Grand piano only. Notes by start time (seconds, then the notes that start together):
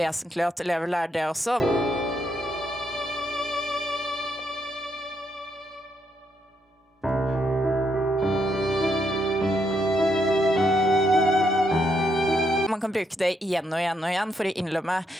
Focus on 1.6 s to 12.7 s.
1.60 A#1 C4 F4 G#4 A#4
7.04 C2
7.35 G4
7.64 E4
7.94 G4
8.22 G2
8.52 G4
8.81 E4
9.12 G4
9.41 G2
9.71 G4
9.99 E4
10.28 G4
10.56 G2
10.85 G4
11.14 E4
11.41 G4
11.71 E2
11.99 G4
12.27 E4
12.56 G4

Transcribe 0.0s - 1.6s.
vesentlig at elever lærer det også.